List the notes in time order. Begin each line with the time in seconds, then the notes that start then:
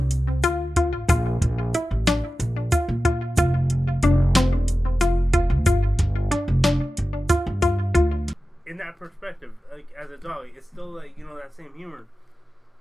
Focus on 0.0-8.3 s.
Already playing: C2 C4
0.11 closed hi-hat, shaker
0.43 D2 F4, closed hi-hat, shaker
0.76 F4, kick, closed hi-hat
0.93 A1
1.08 A#1 F4, kick, closed hi-hat, shaker
1.42 A#1, kick, closed hi-hat
1.74 E4, closed hi-hat, shaker
1.91 A1
2.07 D4, snare, closed hi-hat, shaker
2.39 A#1, closed hi-hat, shaker
2.72 F4, kick, closed hi-hat, shaker
2.88 A#2
3.05 F4, kick, closed hi-hat
3.37 F1 F4, kick, closed hi-hat, shaker
3.70 closed hi-hat
4.03 F1 D4, closed hi-hat, shaker
4.35 C4, snare, closed hi-hat, shaker
4.53 E1
4.68 closed hi-hat, shaker
5.01 F1 F4, snare, closed hi-hat, shaker
5.33 F4, kick, closed hi-hat
5.50 D2
5.66 G1 F4, kick, closed hi-hat, shaker
5.99 G1, kick, snare, closed hi-hat
6.31 D4, snare, closed hi-hat
6.48 F1
6.64 D4, snare, closed hi-hat, shaker
6.97 G1, closed hi-hat
7.29 F4, kick, snare, closed hi-hat, shaker
7.47 G2
7.62 F4, kick, closed hi-hat, shaker
7.95 D2 F4, kick, closed hi-hat
8.28 snare, closed hi-hat